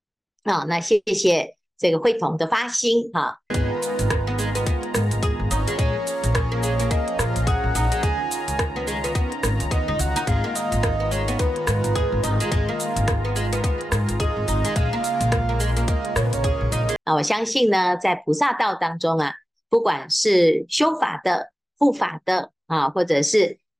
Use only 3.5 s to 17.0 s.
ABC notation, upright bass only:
X:1
M:4/4
L:1/16
Q:"Swing 16ths" 1/4=107
K:G#dor
V:1 name="Upright bass" clef=bass
G,,, z2 G,,,4- G,,, z2 G,, G,,, z G,,, G,,, z | A,,, z2 A,,,4- A,,, z2 A,, A,,, z A,,, A,,, z | C,, z2 C,,4- C,, z2 G,,, C,, z C,, C,, z | G,,, z2 G,,,4- G,,, z2 G,, G,,, z G,,, G,,, z |
G,,, z2 G,,,4- G,,, z2 G,, G,,, z G,,, G,,, z | A,,, z2 A,,,4- A,,, z2 A,, A,,, z A,,, A,,, z |]